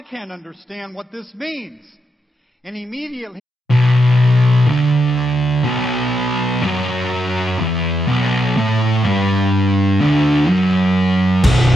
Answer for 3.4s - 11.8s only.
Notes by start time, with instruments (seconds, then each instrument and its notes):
3.70 distorted electric guitar B1 B2
4.67 distorted electric guitar D2 D3
5.64 distorted electric guitar B1 B2
6.62 distorted electric guitar F#2 F#3
7.59 distorted electric guitar E2 E3
8.08 distorted electric guitar B1 B2
8.57 distorted electric guitar A2 A3
9.04 distorted electric guitar G2 G3
10.01 distorted electric guitar D2 D3
10.48 distorted electric guitar F#2 F#3
11.44 picked electric bass B0, distorted electric guitar B1 B2, kick, crash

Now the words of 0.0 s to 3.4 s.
can't understand what this means. And immediately